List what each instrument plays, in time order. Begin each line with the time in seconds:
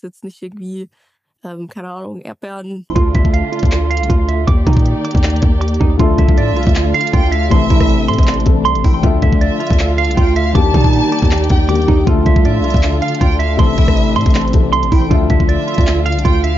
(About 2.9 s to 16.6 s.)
Already playing: string section A3 D4
2.95 808-style bass D2, string section D3 F4, clean electric guitar F4, kick, closed hi-hat
3.15 808-style bass D2, clean electric guitar E5, kick, closed hi-hat
3.25 kick
3.33 clean electric guitar F5, closed hi-hat
3.52 clean electric guitar F4, closed hi-hat
3.59 808-style bass D2, kick, closed hi-hat
3.65 closed hi-hat
3.72 clap, closed hi-hat
3.90 clean electric guitar F5, closed hi-hat
3.97 808-style bass C2, closed hi-hat
4.03 closed hi-hat
4.09 808-style bass D2, clean electric guitar F4, kick, closed hi-hat
4.28 clean electric guitar E5, closed hi-hat
4.47 808-style bass D#2, string section D#3 A#3 G4 D5, clean electric guitar D6, kick, closed hi-hat
4.67 808-style bass A#2, clean electric guitar D#4, kick, closed hi-hat
4.73 kick, closed hi-hat
4.79 closed hi-hat
4.86 closed hi-hat
5.05 clean electric guitar D6, closed hi-hat
5.11 808-style bass D#2, kick, closed hi-hat
5.17 closed hi-hat
5.24 clap, closed hi-hat
5.30 closed hi-hat
5.36 closed hi-hat
5.42 808-style bass D#2, kick, closed hi-hat
5.61 clean electric guitar D6, closed hi-hat
5.68 closed hi-hat
5.74 closed hi-hat
5.80 808-style bass D#2, clean electric guitar D#4, kick
5.98 808-style bass D2, grand piano D3 F3 A3 A4 E5, string section D3 A3 D4 F4, clean electric guitar F4, kick, closed hi-hat
6.18 808-style bass C2, clean electric guitar E5, kick, closed hi-hat
6.29 kick
6.37 808-style bass A2, clean electric guitar D5, violin section E5, closed hi-hat
6.52 808-style bass C2
6.56 clean electric guitar F4, closed hi-hat
6.63 808-style bass D2, kick, closed hi-hat
6.69 closed hi-hat
6.75 clap, closed hi-hat
6.94 violin section F5, clean electric guitar F5, closed hi-hat
7.01 closed hi-hat
7.07 closed hi-hat
7.13 808-style bass D2, clean electric guitar F4, violin section G5, kick, closed hi-hat
7.32 clean electric guitar E5, violin section F5, closed hi-hat
7.49 808-style bass A1, grand piano C3 E3 A3 E4 A4, string section A3 C4, violin section E5, clean electric guitar C6, kick, closed hi-hat
7.70 808-style bass A1, clean electric guitar E4, kick, closed hi-hat
7.80 kick, cross-stick
7.89 closed hi-hat
8.08 808-style bass A2, clean electric guitar C6, closed hi-hat
8.13 closed hi-hat
8.18 808-style bass A1, kick, closed hi-hat
8.23 closed hi-hat
8.27 clap, closed hi-hat
8.34 closed hi-hat
8.40 closed hi-hat
8.45 808-style bass A1, grand piano C3 E3 A3 E4 A4, kick, closed hi-hat
8.65 808-style bass C2, clean electric guitar C6, closed hi-hat
8.75 808-style bass A1, closed hi-hat
8.84 808-style bass A1, clean electric guitar E4, violin section G5, kick, open hi-hat
9.01 808-style bass D2, grand piano D3 F3 A3 A4 E5, string section D3 A3 F4, clean electric guitar F4, kick, closed hi-hat
9.22 808-style bass D2, clean electric guitar E5, kick, closed hi-hat
9.32 kick
9.41 clean electric guitar D5, violin section E5, closed hi-hat
9.60 clean electric guitar F4, closed hi-hat
9.67 808-style bass D2, kick, closed hi-hat
9.73 closed hi-hat
9.79 clap, closed hi-hat
9.98 clean electric guitar F5, violin section F5, closed hi-hat
10.05 808-style bass C2, closed hi-hat
10.11 closed hi-hat
10.17 808-style bass D2, clean electric guitar F4, violin section G5, kick, closed hi-hat
10.36 clean electric guitar E5, violin section F5, closed hi-hat
10.53 808-style bass D#2, grand piano D#3 G3 A#3 D4 G4, string section D#3 A#3 G4 D5, violin section A5, clean electric guitar D6, kick, closed hi-hat
10.74 808-style bass A#2, clean electric guitar D#4, kick, closed hi-hat
10.81 kick, closed hi-hat
10.87 closed hi-hat
10.93 closed hi-hat
11.12 clean electric guitar D6, closed hi-hat
11.19 808-style bass D#2, kick, closed hi-hat
11.25 closed hi-hat
11.31 clap, closed hi-hat
11.38 closed hi-hat
11.44 closed hi-hat
11.50 808-style bass D#2, violin section G5, kick, closed hi-hat
11.68 grand piano D#3 G3 A#3 D4 G4, clean electric guitar D6, closed hi-hat
11.75 closed hi-hat
11.82 closed hi-hat
11.88 808-style bass D#2, clean electric guitar D#4, kick
12.05 808-style bass D2, grand piano D3 F3 A3 A4 E5, string section D3 A3 D4 F4, clean electric guitar F4, kick, closed hi-hat
12.26 808-style bass C2, clean electric guitar E5, kick, closed hi-hat
12.36 kick
12.45 808-style bass A2, clean electric guitar D5, violin section E5, closed hi-hat
12.60 808-style bass C2
12.64 clean electric guitar F4, closed hi-hat
12.70 808-style bass D2, kick, closed hi-hat
12.77 closed hi-hat
12.83 clap, closed hi-hat
13.01 violin section F5, clean electric guitar F5, closed hi-hat
13.08 closed hi-hat
13.15 closed hi-hat
13.21 808-style bass D2, clean electric guitar F4, violin section G5, kick, closed hi-hat
13.39 clean electric guitar E5, violin section F5, closed hi-hat
13.57 808-style bass A1, grand piano C3 E3 A3 E4 A4, string section C4, violin section E5, clean electric guitar C6, kick, closed hi-hat
13.78 808-style bass A1, clean electric guitar E4, kick, closed hi-hat
13.88 kick, cross-stick
13.97 closed hi-hat
14.16 808-style bass A2, clean electric guitar C6, closed hi-hat
14.21 closed hi-hat
14.26 808-style bass A1, kick, closed hi-hat
14.30 closed hi-hat
14.35 clap, closed hi-hat
14.41 closed hi-hat
14.48 closed hi-hat
14.53 808-style bass A1, grand piano C3 E3 A3 E4 A4, kick, closed hi-hat
14.73 808-style bass C2, clean electric guitar C6, closed hi-hat
14.83 808-style bass A1, closed hi-hat
14.92 808-style bass A1, clean electric guitar E4, violin section G5, kick, open hi-hat
15.09 808-style bass D2, grand piano D3 F3 A3 A4 E5, string section D3 F4, clean electric guitar F4, kick, closed hi-hat
15.30 808-style bass D2, clean electric guitar E5, kick, closed hi-hat
15.40 kick
15.49 clean electric guitar D5, violin section E5, closed hi-hat
15.67 clean electric guitar F4, closed hi-hat
15.74 808-style bass D2, kick, closed hi-hat
15.81 closed hi-hat
15.87 clap, closed hi-hat
16.06 clean electric guitar F5, violin section F5, closed hi-hat
16.12 808-style bass C2, closed hi-hat
16.19 closed hi-hat
16.25 808-style bass D2, clean electric guitar F4, violin section G5, kick, closed hi-hat
16.44 clean electric guitar E5, violin section F5, closed hi-hat